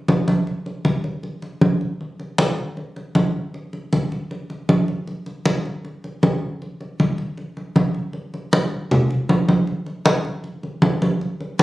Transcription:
0.08 high conga
0.28 high conga
0.47 high conga
0.66 high conga
0.85 high conga
1.04 high conga
1.23 high conga
1.42 high conga
1.61 high conga
1.81 high conga
2.01 high conga
2.20 high conga
2.38 high conga
2.58 high conga
2.77 high conga
2.96 high conga
3.15 high conga
3.54 high conga
3.73 high conga
3.93 high conga
4.12 high conga
4.31 high conga
4.50 high conga
4.69 high conga
4.88 high conga
5.07 high conga
5.26 high conga
5.46 high conga
5.65 high conga
5.85 high conga
6.04 high conga
6.23 high conga
6.62 high conga
6.81 high conga
7.00 high conga
7.18 high conga
7.38 high conga
7.57 high conga
7.76 high conga
7.94 high conga
8.13 high conga
8.34 high conga
8.53 high conga
8.91 high conga, low conga
9.10 high conga
9.29 high conga
9.48 high conga
9.67 high conga
9.86 high conga
10.06 high conga
10.25 high conga
10.44 high conga
10.63 high conga
10.82 high conga
11.02 high conga
11.21 high conga
11.40 high conga
11.59 high conga

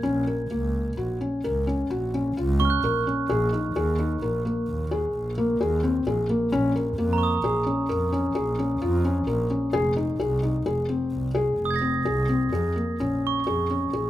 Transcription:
Already playing: G#6
0.03 A#1 C#4
0.27 A#4
0.51 C#2 A#3
0.97 A#1 F#4
1.21 C#4
1.44 C#2 A#4
1.67 C#4
1.90 A#1 F#4
2.14 C#4
2.37 C#2 F4
2.60 C#4 C#6
2.65 F6
2.70 F#6
2.83 A#1 A#4
3.07 C#4
3.29 A#1 G#4
3.53 D#4
3.76 D#2 G#4
3.99 D#4
4.22 A#1 A#4
4.45 A#3
4.68 D#2
4.91 G#4
5.14 A#1
5.38 A#3
5.60 D#2 G#4
5.83 C4
6.06 A#1 G#4
6.29 A#3
6.52 A#1 C#4
6.76 A#4
6.98 F2 A#3
7.13 A#5
7.18 C#6
7.23 D#6
7.44 A#1 G#4
7.66 C#4
7.89 F2 A#4
8.12 C#4
8.35 A#1 G#4
8.59 C#4
8.81 F2 F4
9.05 C#4
9.27 A#1 A#4
9.50 C#4
9.73 F1 G#4
9.96 D#4
10.20 C2 G#4
10.43 D#4
10.66 F1 G#4
10.89 C4
11.12 C2
11.35 G#4
11.58 F1
11.65 D#6
11.71 G#6
11.76 A#6
11.81 C4
12.05 C2 G#4
12.29 C4
12.52 F2 G#4
12.76 A#3
13.00 A#1 C#4
13.27 C#6
13.47 F2 G#4
13.70 C#4
13.93 A#1 G#4

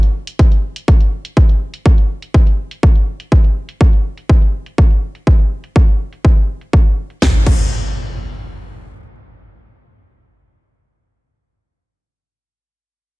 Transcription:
0.03 closed hi-hat
0.27 closed hi-hat
0.39 kick, closed hi-hat
0.52 closed hi-hat
0.76 closed hi-hat
0.88 kick, closed hi-hat
1.01 closed hi-hat
1.25 closed hi-hat
1.37 kick, closed hi-hat
1.49 closed hi-hat
1.74 closed hi-hat
1.86 kick, closed hi-hat
1.98 closed hi-hat
2.22 closed hi-hat
2.34 kick, closed hi-hat
2.47 closed hi-hat
2.71 closed hi-hat
2.83 kick, closed hi-hat
2.96 closed hi-hat
3.20 closed hi-hat
3.32 kick, closed hi-hat
3.44 closed hi-hat
3.69 closed hi-hat
3.81 kick, closed hi-hat
3.93 closed hi-hat
4.18 closed hi-hat
4.29 kick, closed hi-hat
4.42 closed hi-hat
4.66 closed hi-hat
4.78 kick, closed hi-hat
4.91 closed hi-hat
5.15 closed hi-hat
5.27 kick, closed hi-hat
5.39 closed hi-hat
5.64 closed hi-hat
5.76 kick, closed hi-hat
5.88 closed hi-hat
6.13 closed hi-hat
6.25 kick
6.37 closed hi-hat
6.61 closed hi-hat
6.73 kick
6.86 closed hi-hat
7.10 closed hi-hat
7.22 kick, snare, impact
7.46 kick, crash

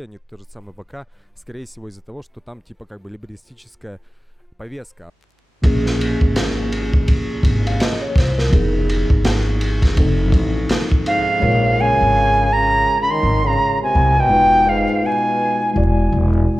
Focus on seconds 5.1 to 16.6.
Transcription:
5.62 A#1 F3 A#3 C#4 G#4, kick, ride
5.86 snare
6.01 ride
6.21 G#1, kick
6.36 snare, hi-hat pedal, ride
6.72 ride
6.93 kick
7.08 kick, ride
7.43 G#1, kick, ride
7.67 F5, ride
7.80 D#5, snare, hi-hat pedal, ride
8.02 C#5
8.16 C2 C5, kick, snare, ride
8.38 A#4, snare
8.50 F1 F3 B3 D#4, kick, ride
8.54 G#4
8.89 ride
9.10 G#1, kick
9.25 snare, hi-hat pedal, ride
9.61 ride
9.82 kick, snare, ride
9.96 F1 F3 C4 D#4 A4, kick, ride
10.32 A1, kick, ride
10.69 snare, hi-hat pedal, ride
10.92 kick
11.06 G#2 F5, ride
11.40 A#1 G#3 F4 A#4 C#5
11.79 C#3 G#5
12.01 G#1
12.52 C#3 A#5
13.00 C#3 B5
13.10 D#3 C6
13.23 G#1
13.46 C#3 A#5
13.82 C3 G#5
13.95 C2
14.17 B2 G5
14.29 F1 G#3 D#4 F4 B4
14.67 G#2 F5
15.03 B2 G#5
15.74 E1 G#3 E4 F#4 D5
16.12 E1

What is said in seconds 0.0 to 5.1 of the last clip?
они тот же самый ВК, скорее всего, из-за того, что там, типа, как бы, либеристическая повестка.